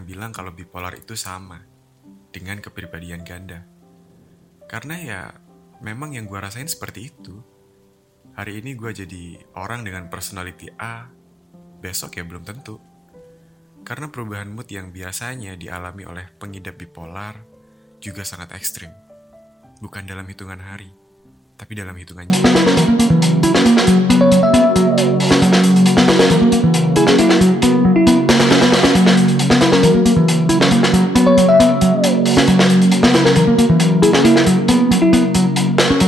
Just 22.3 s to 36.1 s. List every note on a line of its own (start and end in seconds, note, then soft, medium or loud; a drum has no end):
22.30 36.07 C#3 medium
22.30 36.07 F#3 medium
22.30 36.07 A#3 medium
22.30 28.93 F#4 medium
22.30 closed hi-hat medium
22.44 22.54 B3 medium
22.44 snare soft
22.55 22.65 E4 medium
22.55 snare soft
22.55 closed hi-hat medium
22.66 22.76 C#4 medium
22.66 22.73 A#4 medium
22.66 snare soft
22.77 22.83 E3 medium
22.77 22.84 A#4 medium
22.77 closed hi-hat medium
22.88 22.94 A#3 medium
22.99 23.05 A#3 medium
22.99 closed hi-hat medium
23.10 23.42 E3 medium
23.22 closed hi-hat medium
23.43 23.53 E4 medium
23.43 closed hi-hat medium
23.54 23.64 C#4 medium
23.54 snare soft
23.65 23.75 A#3 medium
23.65 closed hi-hat medium
23.77 snare soft
23.87 23.97 F#3 medium
23.87 closed hi-hat medium
24.10 24.31 B3 medium
24.10 closed hi-hat medium
24.21 24.41 C#5 medium
24.32 24.38 F#3 medium
24.32 closed hi-hat medium
24.43 25.05 E5 medium
24.53 24.63 B3 medium
24.53 closed hi-hat medium
24.76 24.85 F#3 medium
24.76 closed hi-hat medium
24.98 closed hi-hat medium
25.20 open hi-hat medium
25.31 25.41 C#4 medium
25.31 snare soft
25.42 25.85 F#3 medium
25.42 closed hi-hat medium
25.53 snare soft
25.63 closed hi-hat medium
25.76 closed hi-hat soft
25.86 closed hi-hat medium
25.97 26.07 B3 medium
25.97 snare soft
26.08 26.18 E4 medium
26.08 snare loud
26.08 closed hi-hat medium
26.19 26.29 C#4 medium
26.19 26.26 A#4 medium
26.19 snare loud
26.19 closed hi-hat medium
26.30 26.36 E3 medium
26.30 26.37 A#4 medium
26.30 closed hi-hat medium
26.41 26.47 A#3 medium
26.52 26.58 A#3 medium
26.52 closed hi-hat medium
26.64 26.95 E3 loud
26.74 closed hi-hat medium
26.96 27.06 E4 medium
26.96 27.04 G#4 medium
26.96 closed hi-hat medium
27.07 27.17 C#4 medium
27.07 27.15 G#4 medium
27.07 snare soft
27.18 27.28 A#3 medium
27.18 27.36 E4 medium
27.18 closed hi-hat medium
27.29 snare soft
27.41 27.50 F#3 medium
27.41 closed hi-hat medium
27.62 27.84 B3 medium
27.62 closed hi-hat medium
27.85 27.91 F#3 medium
27.96 28.29 E4 medium
28.07 28.16 B3 loud
28.07 closed hi-hat medium
28.29 28.39 A#3 medium
28.29 snare loud
28.29 closed hi-hat medium
28.40 28.49 A#3 medium
28.40 snare medium
28.40 closed hi-hat medium
28.50 28.61 C#4 medium
28.50 snare loud
28.50 closed hi-hat medium
28.61 28.71 B3 medium
28.61 snare loud
28.61 closed hi-hat medium
28.72 snare loud
28.72 closed hi-hat medium
28.83 28.93 C#4 medium
28.83 snare loud
28.83 closed hi-hat medium
28.95 29.38 F#3 medium
28.95 32.47 F#4 medium
28.95 closed hi-hat medium
29.06 snare medium
29.17 closed hi-hat medium
29.28 closed hi-hat soft
29.39 closed hi-hat medium
29.50 29.60 B3 medium
29.50 snare soft
29.61 29.71 E4 loud
29.61 snare soft
29.61 closed hi-hat medium
29.72 29.82 C#4 medium
29.72 29.79 A#4 medium
29.72 snare soft
29.83 29.89 E3 medium
29.83 29.90 A#4 medium
29.83 closed hi-hat medium
29.94 30.00 A#3 medium
30.05 30.11 A#3 medium
30.05 closed hi-hat medium
30.16 30.48 E3 medium
30.28 closed hi-hat medium
30.49 30.59 E4 medium
30.49 closed hi-hat medium
30.60 30.70 C#4 medium
30.60 snare medium
30.71 30.81 A#3 medium
30.71 closed hi-hat medium
30.83 snare soft
30.93 31.03 F#3 medium
30.93 closed hi-hat medium
31.15 31.36 B3 medium
31.15 closed hi-hat medium
31.27 31.46 C#5 medium
31.37 31.43 F#3 medium
31.37 closed hi-hat medium
31.49 32.10 E5 medium
31.60 31.69 B3 loud
31.60 closed hi-hat medium
31.81 31.91 F#3 medium
31.81 closed hi-hat medium
32.04 closed hi-hat medium
32.26 open hi-hat medium
32.37 32.47 C#4 medium
32.37 snare soft
32.48 32.91 F#3 loud
32.48 35.99 A#4 medium
32.48 closed hi-hat medium
32.59 snare medium
32.70 closed hi-hat medium
32.82 closed hi-hat soft
32.92 closed hi-hat medium
33.03 33.13 B3 medium
33.03 snare medium
33.14 33.24 E4 medium
33.14 snare medium
33.14 closed hi-hat medium
33.25 33.35 C#4 medium
33.25 33.32 A#4 medium
33.25 snare soft
33.36 33.42 E3 medium
33.36 33.43 A#4 medium
33.36 closed hi-hat medium
33.47 33.53 A#3 medium
33.58 33.64 A#3 medium
33.58 closed hi-hat medium
33.69 34.01 E3 loud
33.80 closed hi-hat medium
34.02 34.12 E4 loud
34.02 34.09 G#4 medium
34.02 closed hi-hat medium
34.13 34.23 C#4 medium
34.13 34.20 G#4 medium
34.13 snare soft
34.24 34.34 A#3 medium
34.24 34.42 E4 medium
34.24 closed hi-hat medium
34.36 snare soft
34.46 34.56 F#3 medium
34.46 closed hi-hat medium
34.68 34.90 B3 medium
34.68 closed hi-hat medium
34.91 34.96 F#3 medium
34.91 closed hi-hat medium
35.02 35.35 E4 medium
35.13 35.22 B3 loud
35.13 closed hi-hat medium
35.34 35.45 F#3 medium
35.34 closed hi-hat medium
35.56 closed hi-hat medium
35.78 snare medium
35.78 closed hi-hat medium
35.90 36.00 C#4 medium
36.00 36.07 F#3 loud
36.00 36.07 F#4 medium
36.00 closed hi-hat medium